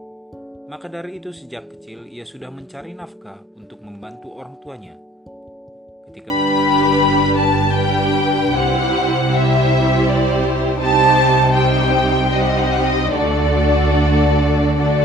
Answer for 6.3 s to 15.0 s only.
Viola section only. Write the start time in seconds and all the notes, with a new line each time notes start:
Already playing: G3 D4
7.75 G3 D4
8.54 G3 E4
9.32 G3 E4
10.80 G3 D#4
11.55 G3 D#4
12.32 G3 D#4
13.13 A3 D4
14.78 A3 D4